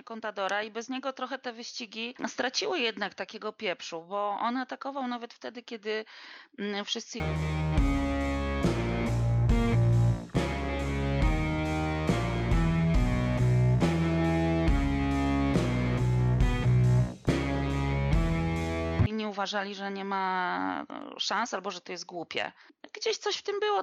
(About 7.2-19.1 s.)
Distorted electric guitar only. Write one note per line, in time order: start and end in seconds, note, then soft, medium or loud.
7.20 7.77 D#3 medium
7.20 7.78 D#4 medium
7.78 8.64 C#3 medium
7.78 8.64 C#4 loud
8.64 9.06 A#2 loud
8.64 9.07 A#3 loud
9.07 9.43 A#2 medium
9.51 9.72 A#3 medium
9.51 9.72 A#4 loud
9.72 10.07 A#2 medium
10.35 11.21 C#3 medium
10.35 11.22 C#4 medium
11.22 12.08 D#3 medium
11.22 12.08 D#4 loud
12.08 12.51 A#2 loud
12.08 12.51 A#3 loud
12.52 12.94 E3 medium
12.52 12.95 E4 medium
12.94 13.37 B2 loud
12.94 13.37 B3 loud
13.38 13.73 B2 medium
13.81 14.66 E3 medium
13.81 14.67 E4 loud
14.68 15.53 C#3 medium
14.68 15.54 C#4 loud
15.54 15.96 B2 loud
15.54 15.97 B3 loud
15.98 16.33 B2 medium
16.42 16.62 B3 loud
16.42 16.62 B4 loud
16.64 16.98 B2 medium
17.28 18.14 C#3 medium
17.28 18.15 C#4 loud
18.14 18.99 E3 medium
18.14 18.99 E4 loud
19.01 19.06 B2 loud
19.01 19.06 B3 loud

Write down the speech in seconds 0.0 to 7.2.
Contadora i bez niego trochę te wyścigi straciły jednak takiego pieprzu, bo on atakował nawet wtedy, kiedy mm, wszyscy